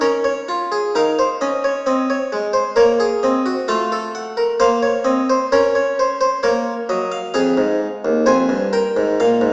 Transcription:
0.01 0.30 C#4 medium
0.01 0.24 A#4 medium
0.01 0.23 C#5 medium
0.24 0.54 C#5 medium
0.48 0.77 F4 medium
0.72 0.94 G#4 medium
0.95 1.24 D#4 medium
0.95 1.18 A#4 medium
0.95 1.24 F5 medium
1.19 1.47 C5 medium
1.41 1.70 C#4 medium
1.41 1.86 D#5 medium
1.64 1.87 C#5 medium
1.86 2.15 C4 medium
1.86 2.09 D#5 medium
2.10 2.38 C#5 medium
2.32 2.61 G#3 medium
2.53 2.77 C5 medium
2.76 3.06 A#3 medium
2.76 3.00 A#4 medium
2.76 3.06 C#5 medium
3.00 3.29 G#4 medium
3.23 3.52 C4 medium
3.23 3.52 D#5 medium
3.46 3.69 F#4 medium
3.68 4.58 A3 medium
3.68 3.91 F4 medium
3.68 3.97 F5 medium
3.92 4.21 A4 medium
4.15 4.44 F#5 medium
4.37 4.60 A#4 medium
4.60 4.89 A#3 medium
4.60 4.83 C5 medium
4.60 4.89 F5 medium
4.83 5.11 C#5 medium
5.04 5.34 C4 medium
5.04 5.34 D#5 medium
5.30 5.52 C5 medium
5.52 6.41 C#4 medium
5.52 5.75 A#4 medium
5.52 5.74 C#5 medium
5.75 6.04 C#5 medium
5.99 6.20 C5 medium
6.21 6.43 C5 medium
6.43 6.72 A#3 medium
6.43 7.32 A#4 medium
6.43 6.72 C#5 medium
6.89 7.18 F#3 medium
6.89 7.12 D#5 medium
7.12 7.33 F5 medium
7.34 7.57 F2 medium
7.34 8.23 G#4 medium
7.34 8.23 F5 medium
7.57 7.86 G#2 medium
8.05 8.26 D#2 medium
8.26 8.49 F2 medium
8.26 8.55 C5 medium
8.26 8.55 G#5 medium
8.49 8.78 G2 medium
8.73 9.52 A#4 medium
8.73 9.01 G5 medium
8.97 9.18 G#2 medium
9.20 9.41 A#2 medium
9.20 9.52 F5 medium
9.41 9.52 G#2 medium

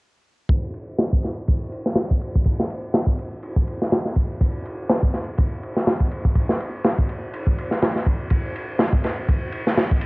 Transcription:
0.49 kick loud
0.49 ride medium
0.74 ride medium
0.98 snare loud
0.98 ride medium
1.13 kick medium
1.23 snare soft
1.23 ride medium
1.48 kick medium
1.48 ride medium
1.72 ride medium
1.86 snare soft
1.96 snare loud
1.96 ride medium
2.11 kick loud
2.21 ride medium
2.36 kick medium
2.44 kick loud
2.44 ride medium
2.60 snare soft
2.70 ride medium
2.94 snare loud
2.94 ride medium
3.07 kick loud
3.19 ride medium
3.43 ride medium
3.56 kick medium
3.67 ride medium
3.82 snare soft
3.92 snare loud
3.92 ride medium
4.05 snare soft
4.16 kick medium
4.16 ride medium
4.41 kick loud
4.41 ride medium
4.66 ride medium
4.89 snare loud
4.89 ride medium
5.03 kick loud
5.14 snare soft
5.14 ride medium
5.38 kick loud
5.38 ride medium
5.63 ride medium
5.77 snare soft
5.87 snare loud
5.87 ride medium
6.01 kick medium
6.11 ride medium
6.25 kick medium
6.35 kick medium
6.35 ride medium
6.49 snare medium
6.61 ride medium
6.84 snare loud
6.84 ride medium
6.99 kick loud
7.09 ride medium
7.34 ride medium
7.47 kick medium
7.58 ride medium
7.71 snare soft
7.82 snare loud
7.82 ride medium
7.96 snare soft
8.06 kick loud
8.06 ride medium
8.30 kick loud
8.30 ride medium
8.56 ride medium
8.79 snare loud
8.79 ride medium
8.93 kick loud
9.04 snare soft
9.04 ride medium
9.28 kick loud
9.28 ride medium
9.52 ride medium
9.67 snare medium
9.77 snare loud
9.77 ride medium
9.91 kick loud
10.01 ride medium

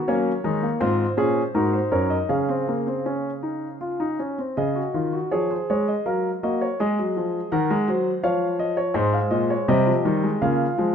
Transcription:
0.08 0.31 F#3 medium
0.08 0.31 A#3 medium
0.08 0.31 C#4 medium
0.08 0.79 C#5 medium
0.44 0.67 D#3 medium
0.44 0.62 G#3 medium
0.44 0.67 D#4 medium
0.63 0.81 A#3 medium
0.80 1.04 G#2 medium
0.80 1.04 C4 medium
0.80 1.04 F4 medium
0.80 1.53 C5 medium
1.17 1.41 A#2 medium
1.17 1.41 C#4 medium
1.17 1.41 G#4 medium
1.55 1.78 G#2 medium
1.55 2.28 D#4 medium
1.55 1.78 F#4 medium
1.55 1.73 A#4 medium
1.73 1.92 C5 medium
1.92 2.15 F#2 medium
1.92 2.15 A#4 medium
1.92 2.10 C#5 medium
2.10 2.29 D#5 medium
2.29 4.15 C#3 medium
2.29 2.48 C#4 medium
2.29 4.15 G#4 medium
2.29 4.15 F5 medium
2.49 2.67 C4 medium
2.68 2.87 A#3 medium
2.87 3.05 C4 medium
3.06 3.29 C#4 medium
3.43 3.66 D#4 medium
3.81 3.99 F4 medium
4.00 4.19 D#4 medium
4.19 4.38 C#4 medium
4.38 4.57 C4 medium
4.57 4.80 C#3 medium
4.57 4.75 G#4 medium
4.57 5.30 D#5 medium
4.75 4.94 F#4 medium
4.94 5.17 D#3 medium
4.94 5.13 F4 medium
5.13 5.31 F#4 medium
5.31 5.55 F3 medium
5.31 6.03 G#4 medium
5.31 5.50 C#5 medium
5.51 5.68 C5 medium
5.70 5.92 G#3 medium
5.70 5.87 C#5 medium
5.88 6.05 D#5 medium
6.06 6.28 F#3 medium
6.06 6.28 A#4 medium
6.06 6.28 F5 medium
6.43 6.66 A#3 medium
6.43 6.66 F#4 medium
6.43 6.61 D#5 medium
6.61 6.79 C#5 medium
6.80 6.97 G#3 medium
6.80 7.50 G#4 medium
6.80 7.50 D#5 medium
6.99 7.16 F#3 medium
7.17 7.39 F3 medium
7.52 7.69 D#3 medium
7.52 7.74 A#4 medium
7.52 8.22 F#5 medium
7.70 7.88 G#3 medium
7.88 8.10 F#3 medium
7.88 8.10 C5 medium
8.23 8.93 F3 medium
8.23 8.75 C#5 medium
8.23 8.46 F5 medium
8.59 8.77 D#5 medium
8.77 8.95 C#5 medium
8.94 9.17 G#2 loud
8.94 9.65 G#3 medium
8.94 9.66 C5 medium
8.94 9.12 D#5 medium
9.13 9.31 F5 medium
9.31 9.54 A#2 medium
9.31 9.49 D#5 medium
9.50 9.68 C#5 medium
9.68 9.91 C3 loud
9.68 9.86 G3 medium
9.68 10.40 G4 medium
9.68 10.40 D#5 medium
9.87 10.04 F3 medium
10.05 10.28 D#3 medium
10.05 10.23 G3 medium
10.23 10.41 G#3 medium
10.42 10.65 C#3 medium
10.42 10.65 A#3 medium
10.42 10.94 F4 medium
10.42 10.94 F5 medium
10.78 10.94 F3 medium
10.78 10.94 G#3 medium

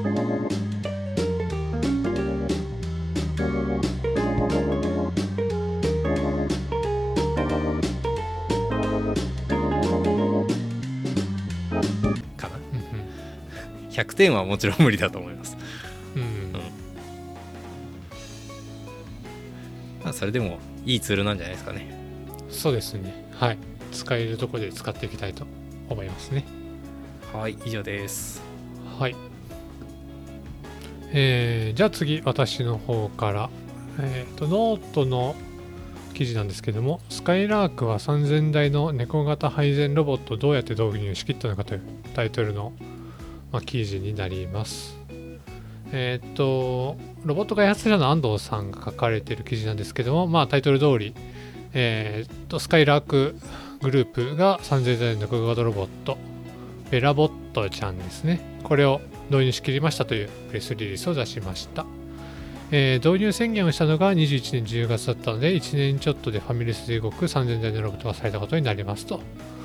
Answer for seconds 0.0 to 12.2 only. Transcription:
0.00 0.16 G#2 medium
0.04 0.48 G#3 medium
0.04 0.48 C#4 medium
0.04 0.48 D4 medium
0.04 0.49 F4 medium
0.16 0.37 A#2 medium
0.16 ride medium
0.39 0.45 A#2 soft
0.50 0.83 G#2 medium
0.50 snare medium
0.50 hi-hat pedal soft
0.50 ride medium
0.72 ride soft
0.83 1.16 G2 medium
0.83 1.06 D5 medium
0.83 ride soft
1.06 1.17 C#5 medium
1.17 1.49 F2 medium
1.17 1.39 A#4 medium
1.17 snare medium
1.17 hi-hat pedal medium
1.17 ride medium
1.40 1.51 A4 medium
1.50 1.82 D#2 medium
1.50 1.72 G4 medium
1.50 ride medium
1.73 1.84 A#3 medium
1.82 1.94 C2 medium
1.82 2.05 C#4 medium
1.82 snare medium
1.82 hi-hat pedal soft
1.82 ride medium
1.94 2.05 A#1 soft
2.04 2.16 G1 medium
2.04 2.47 G3 medium
2.04 2.48 A#3 medium
2.04 2.48 C#4 medium
2.04 2.17 F4 medium
2.04 ride soft
2.15 2.48 C#2 medium
2.15 3.13 G4 medium
2.15 ride medium
2.49 2.60 D#2 medium
2.49 snare medium
2.49 hi-hat pedal medium
2.49 ride medium
2.60 2.72 C#2 soft
2.72 2.83 A#1 medium
2.82 3.15 E2 medium
2.82 ride medium
3.15 3.49 D#2 medium
3.15 snare medium
3.15 hi-hat pedal medium
3.15 ride medium
3.37 3.81 G3 medium
3.37 3.81 A#3 medium
3.37 3.81 C#4 medium
3.37 3.82 F#4 medium
3.37 ride medium
3.49 3.82 C#2 medium
3.83 4.15 C2 medium
3.83 snare medium
3.83 hi-hat pedal medium
3.83 ride medium
4.04 4.16 A#4 medium
4.16 4.49 A#1 medium
4.16 5.09 G#3 medium
4.16 5.09 C#4 medium
4.16 5.09 D4 medium
4.16 5.10 F4 medium
4.16 4.48 G#4 medium
4.16 snare soft
4.16 ride medium
4.38 kick soft
4.50 4.82 D2 medium
4.50 4.72 A#4 medium
4.50 snare medium
4.50 hi-hat pedal soft
4.50 ride medium
4.72 4.83 C#5 medium
4.83 5.15 F2 medium
4.83 5.05 C#5 medium
4.83 ride medium
5.16 5.49 G2 medium
5.16 snare medium
5.16 hi-hat pedal medium
5.16 ride medium
5.38 5.50 A#4 medium
5.49 5.82 F2 medium
5.49 5.83 G#4 medium
5.49 ride medium
5.83 6.15 D#2 medium
5.83 6.05 A#4 medium
5.83 snare medium
5.83 hi-hat pedal medium
5.83 ride medium
6.04 6.47 G#3 medium
6.04 6.48 C#4 medium
6.04 6.48 D4 medium
6.04 6.48 F4 medium
6.04 6.16 C#5 medium
6.16 6.49 D2 medium
6.16 6.38 C#5 medium
6.16 ride medium
6.50 6.82 C#2 medium
6.50 snare medium
6.50 hi-hat pedal medium
6.50 ride medium
6.72 6.83 A#4 medium
6.83 7.16 C2 medium
6.83 7.15 G#4 medium
6.83 ride medium
7.16 7.49 D2 medium
7.16 7.37 A#4 medium
7.16 snare medium
7.16 hi-hat pedal medium
7.16 ride medium
7.36 7.80 A#3 medium
7.36 7.80 D4 medium
7.36 7.80 D#4 medium
7.36 7.81 G4 medium
7.36 7.49 C5 medium
7.36 ride soft
7.49 7.82 D#2 medium
7.49 7.71 C5 medium
7.49 ride medium
7.83 8.15 C2 medium
7.83 snare medium
7.83 hi-hat pedal medium
7.83 ride medium
8.04 8.16 A#4 medium
8.04 ride soft
8.16 8.49 F1 medium
8.16 8.48 A4 medium
8.16 ride medium
8.49 8.81 A1 medium
8.49 8.71 A#4 medium
8.49 snare medium
8.49 hi-hat pedal medium
8.49 ride medium
8.70 9.13 A3 medium
8.70 9.14 C4 medium
8.70 9.14 D#4 medium
8.70 9.14 G#4 medium
8.70 8.83 C5 medium
8.83 9.15 G#1 medium
8.83 8.97 C5 medium
8.83 ride soft
9.16 9.48 C2 medium
9.16 snare medium
9.16 hi-hat pedal medium
9.16 ride medium
9.38 ride soft
9.49 9.81 D2 medium
9.49 10.42 G#3 medium
9.49 9.71 A#3 medium
9.49 10.42 C#4 medium
9.49 10.42 D4 medium
9.49 10.42 F4 medium
9.49 9.71 A#4 medium
9.49 ride soft
9.71 9.83 G#3 medium
9.71 9.83 G#4 medium
9.82 10.14 F2 medium
9.82 10.05 A#3 medium
9.82 10.04 A#4 medium
9.82 snare medium
9.82 hi-hat pedal soft
9.82 ride medium
10.04 10.16 G#3 medium
10.04 10.16 G#4 medium
10.04 ride medium
10.15 10.48 G#2 medium
10.15 10.48 A#3 medium
10.15 10.48 A#4 medium
10.49 10.81 A#2 medium
10.49 snare medium
10.49 hi-hat pedal medium
10.49 ride medium
10.70 ride soft
10.82 11.14 C3 medium
10.82 ride medium
11.04 snare soft
11.15 11.48 G2 medium
11.15 snare medium
11.15 hi-hat pedal medium
11.15 ride medium
11.38 ride soft
11.49 11.81 F2 medium
11.49 ride medium
11.71 11.81 A3 medium
11.71 11.82 C4 medium
11.71 11.82 D#4 medium
11.71 11.82 G#4 medium
11.82 12.15 G#2 medium
11.82 snare medium
11.82 hi-hat pedal medium
11.82 ride medium
12.03 12.14 A#2 medium
12.03 12.14 G#3 medium
12.03 12.14 C#4 medium
12.03 12.15 D4 medium
12.03 12.15 G4 medium
12.03 kick soft
12.03 ride soft
12.15 12.21 A#2 medium
12.15 ride medium

